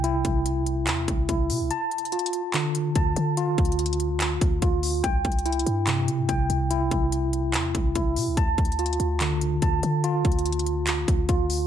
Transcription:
<<
  \new Staff \with { instrumentName = "Tine electric piano" } { \time 4/4 \key d \minor \tempo 4 = 144 <c e' g''>2. e'4 | a''4 f'4 d4 a''4 | f'2. f'4 | g''4 e'4 c4 g''4 |
e'2. e'4 | a''4 f'4 d4 a''4 | f'2. f'4 | }
  \new Staff \with { instrumentName = "808-style bass" } { \clef bass \time 4/4 \key d \minor c,8 c,4. e,8 c,8 c,8 c16 c,16 | r2. d,8 d8~ | d8 d,2 d,8 d,4 | c,8 c,4 g,4 c16 g,16 c,8 c,8~ |
c,8 c,4. e,8 c,8 c,8 c16 c,16 | d,8 d,4 d,4. d,8 d8~ | d8 d,2 d,8 d,4 | }
  \new DrumStaff \with { instrumentName = "Drums" } \drummode { \time 4/4 hh8 <hh bd>8 hh8 hh8 <hc hh>8 <hh bd>8 <hh bd>8 hho8 | \tuplet 3/2 { hh16 r16 r16 hh16 hh16 hh16 hh16 hh16 hh16 hh16 r16 r16 } <hc hh>8 hh8 <hh bd>8 hh8 | \tuplet 3/2 { hh16 r16 r16 <hh bd>16 hh16 hh16 hh16 hh16 hh16 hh16 r16 r16 } <hc hh>8 <hh bd>8 <hh bd>8 hho8 | \tuplet 3/2 { <hh bd>16 r16 r16 <hh bd>16 hh16 hh16 hh16 hh16 hh16 hh16 r16 r16 } <hc hh>8 hh8 <hh bd>8 hh8 |
hh8 <hh bd>8 hh8 hh8 <hc hh>8 <hh bd>8 <hh bd>8 hho8 | \tuplet 3/2 { <hh bd>16 r16 r16 <hh bd>16 hh16 hh16 hh16 hh16 hh16 hh16 r16 r16 } <hc hh>8 hh8 <hh bd>8 hh8 | \tuplet 3/2 { hh16 r16 r16 <hh bd>16 hh16 hh16 hh16 hh16 hh16 hh16 r16 r16 } <hc hh>8 <hh bd>8 <hh bd>8 hho8 | }
>>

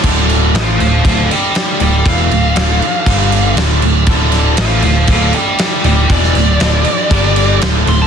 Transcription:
<<
  \new Staff \with { instrumentName = "Lead electric guitar" } { \time 4/4 \key d \minor \tempo 4 = 119 r4 <c'' f''>8 <c'' f''>8 <c'' f''>8 <d'' g''>8 <d'' g''>8 <d'' g''>8 | f''2. r4 | r4 <c'' f''>8 <c'' f''>8 <c'' f''>8 <d'' g''>8 <d'' g''>8 <d'' g''>8 | d''2. r8 c'''16 a''16 | }
  \new Staff \with { instrumentName = "Tonewheel organ" } { \time 4/4 \key d \minor << { <d' f''>1~ | <d' f''>2 g4 e''4~ | e''1~ | e''2 <g a'>4 e''4 | } \\ { a'1~ | a'2 d'2~ | d'2. g'4~ | g'2 r2 | } >> }
  \new Staff \with { instrumentName = "Distorted electric guitar" } { \clef bass \time 4/4 \key d \minor <d, a, d>4 <a, e a>8 <d, a,>8 <d, a, d>8 r4 <d, a,>8 | <e, b, e>8 <d, a,>8 <d, a, d>8 r8 <g, d g>4 <d, a, d>8 <d, a,>8 | <d, a, d>4 <a, e a>8 <d, a,>8 <d, a, d>8 r4 <d, a,>8 | <e, b, e>8 <d, a,>8 <d, a, d>8 r8 <g, d g>4 <d, a, d>8 <d, a,>8 | }
  \new Staff \with { instrumentName = "Overdriven electric guitar" } { \clef bass \time 4/4 \key d \minor <d, a, d>4 <a, e a>8 <d, a,>8 <d, a, d>8 r4 <d, a,>8 | <e, b, e>8 <d, a,>8 <d, a, d>8 r8 <g, d g>4 <d, a, d>8 <d, a,>8 | <d, a, d>4 <a, e a>8 <d, a,>8 <d, a, d>8 r4 <d, a,>8 | <e, b, e>8 <d, a,>8 <d, a, d>8 r8 <g, d g>4 <d, a, d>8 <d, a,>8 | }
  \new Staff \with { instrumentName = "Picked electric bass" } { \clef bass \time 4/4 \key d \minor d,,4 a,,8 d,,8 d,,8 r4 d,,8 | e,,8 d,,8 d,,8 r8 g,,4 d,,8 d,,8 | d,,4 a,,8 d,,8 d,,8 r4 d,,8 | e,,8 d,,8 d,,8 r8 g,,4 d,,8 d,,8 | }
  \new DrumStaff \with { instrumentName = "Drums" } \drummode { \time 4/4 <cymc bd>8 cymc8 <cymc sn>8 cymc8 <cymc bd>8 cymc8 <cymc sn>8 cymc8 | <cymc bd>8 cymc8 <cymc sn>8 cymc8 <cymc bd>8 cymc8 <cymc sn>8 cymc8 | <cymc bd>8 <cymc sn>8 <cymc sn>8 cymc8 <cymc bd>8 cymc8 <cymc sn>8 cymc8 | <cymc bd>16 sn16 <cymc sn>8 <cymc sn>8 cymc8 <cymc bd>8 cymc8 <cymc sn>8 cymc8 | }
>>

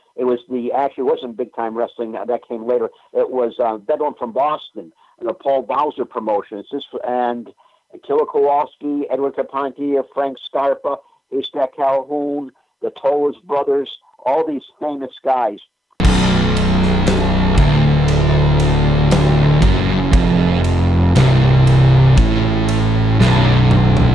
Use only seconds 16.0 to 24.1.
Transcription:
<<
  \new Staff \with { instrumentName = "Distorted electric guitar" } { \clef bass \time 4/4 \key b \minor \tempo 4 = 59 b,,4. d,2 fis,8 | eis,4 c,4 a,4 b,,4 | }
  \new Staff \with { instrumentName = "Distorted electric guitar" } { \clef bass \time 4/4 \key b \minor b,,4. d,2 fis,8 | eis,4 c,4 a,4 b,,4 | }
  \new Staff \with { instrumentName = "Fingered electric bass" } { \clef bass \time 4/4 \key b \minor b,,,4. d,,2 fis,,8 | eis,,4 c,,4 a,,4 b,,,4 | }
  \new DrumStaff \with { instrumentName = "Drums" } \drummode { \time 4/4 <cymc bd>8 cymr16 sn16 <cymr sn>8 <bd cymr>8 cymr8 cymr8 <cymr sn>8 <bd cymr>8 | <bd cymr>8 cymr8 <cymr sn>8 cymr8 <bd cymr>8 cymr8 sn8 toml16 tomfh16 | }
>>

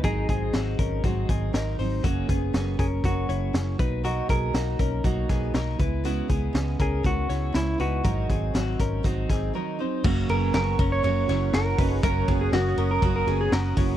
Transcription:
<<
  \new Staff \with { instrumentName = "Analog synth pad" } { \time 4/4 \key fis \mixolydian \tempo 4 = 120 << { r1 | r1 | r1 | r1 |
r1 | cis'''1 | dis'''1 | } \\ { r1 | r1 | r1 | r1 |
r1 | <ais' cis'' fis''>1~ | <ais' cis'' fis''>1 | } >> }
  \new Staff \with { instrumentName = "Clean electric guitar" } { \time 4/4 \key fis \mixolydian gis'8 gis'2. r8 | r4. gis'8 fis'2 | fis'8 ais'2. r8 | r4. gis'8 fis'4 e'8 fis'8~ |
fis'2. r4 | r8 ais'8 ais'8. cis''16 cis''4 ais'4 | ais'8. gis'16 fis'8. ais'8 ais'8 gis'16 fis'8. r16 | }
  \new Staff \with { instrumentName = "Clean electric guitar" } { \time 4/4 \key fis \mixolydian <dis' ais'>8 <bis gis'>8 <bis fis'>8 <cis' ais'>8 <bis fis'>8 <bis gis'>8 <dis' ais'>8 <dis' bis'>8 | <ais fis'>8 <b gis'>4 <cis' ais'>4 <e' cis''>4 <dis' b'>8 | <dis' ais'>8 <b gis'>8 <ais fis'>8 <cis' ais'>8 <ais fis'>8 <b gis'>8 <dis' ais'>8 <e' b'>8 | <b fis'>8 <b gis'>4 <cis' ais'>4 <e' cis''>4 <dis' b'>8 |
<dis' ais'>8 <bis gis'>8 <bis fis'>8 <cis' ais'>8 <bis fis'>8 <bis gis'>8 <dis' ais'>8 <dis' bis'>8 | <ais fis'>8 <b gis'>4 <cis' ais'>4 <e' cis''>4 <dis' b'>8 | <cis' ais'>8 <b gis'>8 <ais fis'>8 <cis' ais'>8 <ais fis'>8 <b gis'>8 <cis' ais'>8 <e' cis''>8 | }
  \new Staff \with { instrumentName = "Steel-string acoustic guitar" } { \time 4/4 \key fis \mixolydian <gis, dis fis bis dis'>4 <dis fis bis dis'>4 <gis, dis fis bis dis'>4 <dis fis bis dis'>8 <fis bis dis'>8 | <fis ais cis' gis'>8 <ais cis' gis'>8 <fis ais cis' gis'>4 <fis ais cis' gis'>4 <fis ais cis' gis'>8 <ais dis' fis'>8 | <b, fis ais dis' fis'>4 <fis ais dis' fis'>4 <b, fis ais dis' fis'>4 <fis ais dis' fis'>8 <gis b e'>8 | <cis gis b e'>8 <gis b e'>8 <cis gis b e'>4 <cis gis b e'>4 <cis gis b e'>8 <gis b e'>8 |
<gis, dis fis bis dis'>4 <dis fis bis dis'>4 <gis, dis fis bis dis'>4 <dis fis bis dis'>8 <fis bis dis'>8 | <fis, cis fis ais cis' fis'>4 <fis ais cis' fis'>4 <fis, cis fis ais cis' fis'>8 <fis ais cis' fis'>4 <fis ais cis' fis'>8 | <fis, cis fis ais cis' fis'>8 <fis ais cis' fis'>8 <fis ais cis' fis'>4 <fis, cis fis ais cis' fis'>8 <fis ais cis' fis'>4 <fis ais cis' fis'>8 | }
  \new Staff \with { instrumentName = "Fingered electric bass" } { \clef bass \time 4/4 \key fis \mixolydian gis,,8 gis,,8 gis,,8 gis,,8 gis,,8 gis,,8 gis,,8 gis,,8 | fis,,8 fis,,8 fis,,8 fis,,8 fis,,8 fis,,8 fis,,8 b,,8~ | b,,8 b,,8 b,,8 b,,8 b,,8 b,,8 b,,8 cis,8~ | cis,8 cis,8 cis,8 cis,8 cis,8 cis,8 cis,8 cis,8 |
gis,,8 gis,,8 gis,,8 gis,,8 gis,,8 gis,,8 r4 | fis,,8 fis,,8 fis,,8 fis,,8 fis,,8 fis,,8 fis,,8 fis,,8 | fis,,8 fis,,8 fis,,8 fis,,8 fis,,8 fis,,8 fis,,8 fis,,8 | }
  \new DrumStaff \with { instrumentName = "Drums" } \drummode { \time 4/4 <hh bd>8 <hh bd>8 <hh sn>8 <hh bd>8 <hh bd>8 <hh bd>8 <hh sn>8 hho8 | <hh bd>8 <hh bd>8 <hh sn>8 <hh bd>8 <hh bd>8 hh8 <hh sn>8 <hh bd>8 | hh8 <hh bd>8 <hh sn>8 <hh bd>8 <hh bd>8 <hh bd sn>8 <hh sn>8 <hh bd>8 | hh8 <hh bd>8 <hh sn>8 <hh bd>8 <hh bd>8 <hh sn>8 <hh sn>8 hh8 |
<hh bd>8 <hh bd>8 <hh sn>8 <hh bd>8 <hh bd>8 <hh bd sn>8 r4 | <cymc bd>8 cymr8 <cymr sn>8 <bd cymr>8 cymr8 <cymr sn>8 <cymr sn>8 <hho bd cymr>8 | <hhp bd cymr>8 <bd cymr>8 <cymr sn>8 cymr8 <bd cymr>8 cymr8 <cymr sn>8 <hho bd cymr>8 | }
>>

